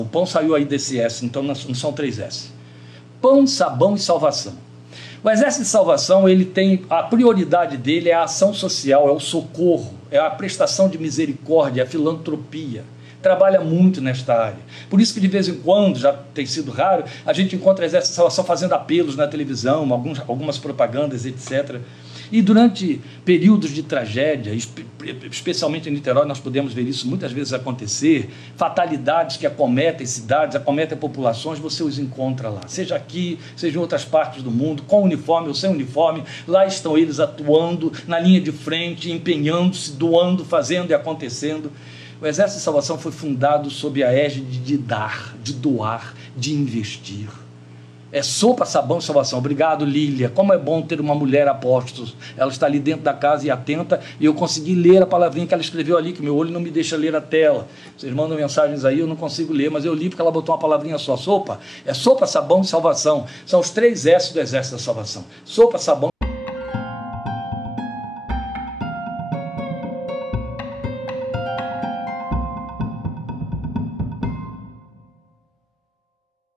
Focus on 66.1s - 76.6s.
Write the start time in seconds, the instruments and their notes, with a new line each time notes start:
66.21 harp C5, taiko rim, taiko, taiko high, high woodblock
66.35 taiko high
66.48 taiko rim, taiko high, high woodblock
66.54 harp F6 G6
66.61 harp C6 C#6, taiko high, high woodblock
66.68 harp G5 G#5
66.74 harp F5, taiko low-mid, taiko high, high woodblock
66.88 taiko high
67.00 taiko high
67.13 taiko low-mid, taiko high, high woodblock
67.26 harp G5, taiko low-mid, taiko high, high woodblock
67.39 taiko high
67.52 taiko low-mid, taiko high, high woodblock
67.65 taiko low-mid, taiko high, high woodblock
67.78 harp G#5, taiko high, high woodblock
67.91 taiko high
68.03 taiko high, high woodblock
68.16 taiko high, high woodblock
68.29 harp G5, taiko rim, taiko, taiko high, high woodblock
68.43 taiko high
68.55 taiko rim, taiko high, high woodblock
68.68 taiko high, high woodblock
68.81 harp F5, taiko mid, taiko high, high woodblock
68.94 taiko high
69.06 taiko high, high woodblock
69.19 taiko mid, taiko high, high woodblock
69.32 harp C#5, taiko mid, taiko high, high woodblock
69.45 taiko high
69.57 harp C5, taiko mid, taiko high, high woodblock
69.70 taiko mid, taiko high
69.83 taiko high, high woodblock
69.96 taiko high
70.08 harp C#5, taiko high, high woodblock
70.21 taiko high, high woodblock
70.33 taiko, taiko low-mid, taiko high, high woodblock
70.46 taiko high
70.59 taiko rim, taiko high
70.71 taiko high, high woodblock
70.84 harp C5, taiko low-mid, taiko high, high woodblock
70.97 taiko high
71.09 taiko rim, taiko high, high woodblock
71.21 taiko high, high woodblock
71.34 harp F5, taiko low-mid, taiko high, high woodblock
71.46 harp G5, taiko high
71.57 harp G#5, taiko rim, taiko high, high woodblock
71.71 taiko high, high woodblock
71.82 harp G5, taiko high, high woodblock
71.96 taiko high
72.07 harp C6, taiko high, high woodblock
72.20 taiko high, high woodblock
72.31 taiko, taiko low-mid, taiko mid, taiko high, high woodblock
72.44 taiko high
72.56 taiko high, high woodblock
72.68 taiko high, high woodblock
72.80 taiko low-mid, taiko mid, taiko high, high woodblock
72.93 taiko high
73.04 taiko low-mid, taiko mid, taiko high, high woodblock
73.17 taiko high, high woodblock
73.29 taiko low-mid, taiko mid, taiko high, high woodblock
73.41 taiko low-mid, taiko mid, taiko high
73.52 taiko, taiko low-mid, taiko mid, taiko high, high woodblock
73.64 taiko low-mid, taiko mid, taiko high, high woodblock
73.75 taiko low-mid, taiko mid, taiko high, high woodblock
73.88 taiko high
73.99 taiko, taiko low-mid, taiko mid, taiko high, high woodblock
74.11 taiko high, high woodblock
74.22 harp C6, taiko, taiko low-mid, taiko mid, taiko high, high woodblock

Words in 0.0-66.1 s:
O pão saiu aí desse S, então não são três S. Pão, sabão e salvação. O Exército de Salvação, ele tem a prioridade dele é a ação social, é o socorro, é a prestação de misericórdia, a filantropia. Trabalha muito nesta área. Por isso que de vez em quando, já tem sido raro, a gente encontra o Exército de Salvação fazendo apelos na televisão, alguns, algumas propagandas, etc. E durante períodos de tragédia, especialmente em Niterói, nós podemos ver isso muitas vezes acontecer, fatalidades que acometem cidades, acometem populações, você os encontra lá. Seja aqui, seja em outras partes do mundo, com uniforme ou sem uniforme, lá estão eles atuando na linha de frente, empenhando-se, doando, fazendo e acontecendo. O Exército de Salvação foi fundado sob a égide de dar, de doar, de investir. É sopa, sabão e salvação. Obrigado, Lília. Como é bom ter uma mulher apóstolo. Ela está ali dentro da casa e atenta. E eu consegui ler a palavrinha que ela escreveu ali, que meu olho não me deixa ler a tela. Vocês mandam mensagens aí, eu não consigo ler, mas eu li porque ela botou uma palavrinha só. Sopa. É sopa, sabão e salvação. São os três S do exército da salvação. Sopa, sabão